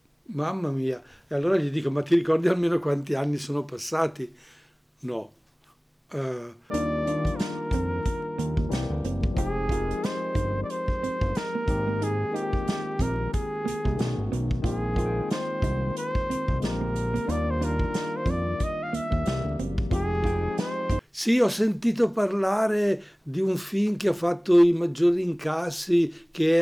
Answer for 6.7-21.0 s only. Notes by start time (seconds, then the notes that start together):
6.71 D#2 D#3 G3 A#3 D4 D5, closed hi-hat
6.75 F4
7.05 D#3 G3 A#3 D4, closed hi-hat
7.09 F4
7.25 kick, closed hi-hat
7.36 A#4, closed hi-hat
7.40 snare
7.71 F2 C4, kick, closed hi-hat
8.05 muted hollow-body jazz guitar stroke, kick, closed hi-hat
8.38 D#2 A#3, closed hi-hat
8.57 A#3, kick
8.69 C2 E3 G3 A#3 C4, closed hi-hat
8.73 G4, snare
8.90 D2
9.04 F#1 C4, closed hi-hat
9.23 kick
9.34 F1 F3 G#3 C4 D#4, kick, closed hi-hat
9.38 F4 G4 G#4
9.69 F3 G#3 C4 D#4 F4, kick, closed hi-hat
9.73 A#4
9.91 closed hi-hat
10.04 C5, snare, closed hi-hat
10.35 G1 D#4, kick, closed hi-hat
10.64 D5
10.70 C5, closed hi-hat
10.88 kick
11.03 G1 C4, closed hi-hat
11.21 G1, kick
11.35 A#4, snare, closed hi-hat
11.55 A#3
11.66 G#1 D#3 G#3 A#3 C4, muted hollow-body jazz guitar stroke, kick, closed hi-hat
11.70 G4
11.88 A#3
12.02 D#4 G#4, closed hi-hat
12.32 D#3 G#3 A#3 C4 D#4 G4, closed hi-hat
12.37 F4
12.43 G4
12.53 kick
12.68 snare, closed hi-hat
12.99 A#1 C4 A#4, kick, closed hi-hat
13.33 G#4, muted hollow-body jazz guitar stroke, kick, closed hi-hat
13.65 C2 A#3, closed hi-hat
13.85 C2 A#3, kick
13.96 B1 D#3 A3 B3 C#4, closed hi-hat
14.00 F#4, snare
14.18 G#1
14.32 B1 B3, closed hi-hat
14.51 kick
14.62 A#1 D#3 G#3 A#3 C4 F4 G#4, kick, closed hi-hat
14.66 F4
14.95 D#3 G#3 A#3 C4 F4, kick, closed hi-hat
15.06 G5
15.30 C5, snare, closed hi-hat
15.62 C2 D#4, kick, closed hi-hat
15.97 C5, closed hi-hat
16.15 kick
16.30 C2 C4, closed hi-hat
16.48 C2, kick
16.60 A#1 D3 G#3 A#3 C4, closed hi-hat
16.64 G4 A#4, snare
16.81 A#3
16.95 muted hollow-body jazz guitar stroke, closed hi-hat
17.14 A#3, closed hi-hat
17.26 D#2 D#3 G3 A#3 D4, closed hi-hat
17.30 F4 D5
17.50 C5
17.59 D#3 G3 A#3 D4 F4, closed hi-hat
17.64 A#4
17.79 kick
17.94 snare, closed hi-hat
18.16 C5
18.26 F2 C4, kick, closed hi-hat
18.30 D5
18.60 D#5, muted hollow-body jazz guitar stroke, kick, closed hi-hat
18.83 F5
18.93 D#2 A#3 E5, closed hi-hat
19.10 D#2 A#3, kick
19.24 C2 E3 G3 A#3 C4 G4, snare, closed hi-hat
19.45 D2
19.59 F#1 C4, closed hi-hat
19.78 kick
19.90 F1 F3 G#3 C4 D#4 F4 G4, kick, closed hi-hat
19.95 G#4
20.22 F3 G#3 C4 D#4 F4, kick
20.26 G5, closed hi-hat
20.58 C5, snare, closed hi-hat
20.90 G1 D#4, kick, closed hi-hat